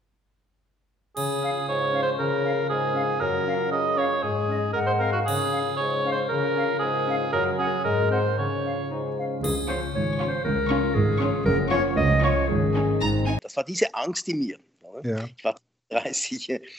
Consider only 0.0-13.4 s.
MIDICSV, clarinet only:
0, 0, Header, 1, 2, 480
1, 0, Start_track
1, 0, Key_signature, -5, "major"
1, 0, Tempo, 515907
1, 1081, Time_signature, 2, 2, 24, 8
1, 12457, End_track
2, 0, Start_track
2, 0, Title_t, "Clarinet"
2, 0, Program_c, 0, 71
2, 1312, Note_on_c, 0, 61, 35
2, 1401, Note_off_c, 0, 61, 0
2, 1792, Note_on_c, 0, 61, 39
2, 1880, Note_off_c, 0, 61, 0
2, 2270, Note_on_c, 0, 61, 42
2, 2357, Note_off_c, 0, 61, 0
2, 2733, Note_on_c, 0, 61, 43
2, 2822, Note_off_c, 0, 61, 0
2, 3219, Note_on_c, 0, 61, 41
2, 3305, Note_off_c, 0, 61, 0
2, 3685, Note_on_c, 0, 61, 39
2, 3774, Note_off_c, 0, 61, 0
2, 4167, Note_on_c, 0, 61, 33
2, 4257, Note_off_c, 0, 61, 0
2, 4649, Note_on_c, 0, 60, 34
2, 4739, Note_off_c, 0, 60, 0
2, 5140, Note_on_c, 0, 61, 37
2, 5229, Note_off_c, 0, 61, 0
2, 5626, Note_on_c, 0, 61, 40
2, 5713, Note_off_c, 0, 61, 0
2, 6101, Note_on_c, 0, 61, 43
2, 6187, Note_off_c, 0, 61, 0
2, 6572, Note_on_c, 0, 61, 49
2, 6659, Note_off_c, 0, 61, 0
2, 7054, Note_on_c, 0, 61, 45
2, 7141, Note_off_c, 0, 61, 0
2, 7537, Note_on_c, 0, 60, 38
2, 7626, Note_off_c, 0, 60, 0
2, 8032, Note_on_c, 0, 61, 28
2, 8122, Note_off_c, 0, 61, 0
2, 8281, Note_on_c, 0, 63, 37
2, 8393, Note_off_c, 0, 63, 0
2, 8524, Note_on_c, 0, 61, 31
2, 8766, Note_off_c, 0, 61, 0
2, 8774, Note_on_c, 0, 68, 58
2, 8882, Note_off_c, 0, 68, 0
2, 9010, Note_on_c, 0, 72, 54
2, 9119, Note_off_c, 0, 72, 0
2, 9256, Note_on_c, 0, 73, 64
2, 9560, Note_off_c, 0, 73, 0
2, 9565, Note_on_c, 0, 72, 59
2, 9711, Note_off_c, 0, 72, 0
2, 9717, Note_on_c, 0, 70, 67
2, 10183, Note_on_c, 0, 68, 64
2, 10197, Note_off_c, 0, 70, 0
2, 10653, Note_off_c, 0, 68, 0
2, 10658, Note_on_c, 0, 70, 70
2, 10766, Note_off_c, 0, 70, 0
2, 10894, Note_on_c, 0, 73, 72
2, 11003, Note_off_c, 0, 73, 0
2, 11136, Note_on_c, 0, 75, 83
2, 11385, Note_on_c, 0, 73, 67
2, 11399, Note_off_c, 0, 75, 0
2, 11616, Note_on_c, 0, 68, 56
2, 11630, Note_off_c, 0, 73, 0
2, 12106, Note_off_c, 0, 68, 0
2, 12457, End_track
0, 0, End_of_file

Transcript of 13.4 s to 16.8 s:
Das war diese Angst in mir. Ja. Ich war 30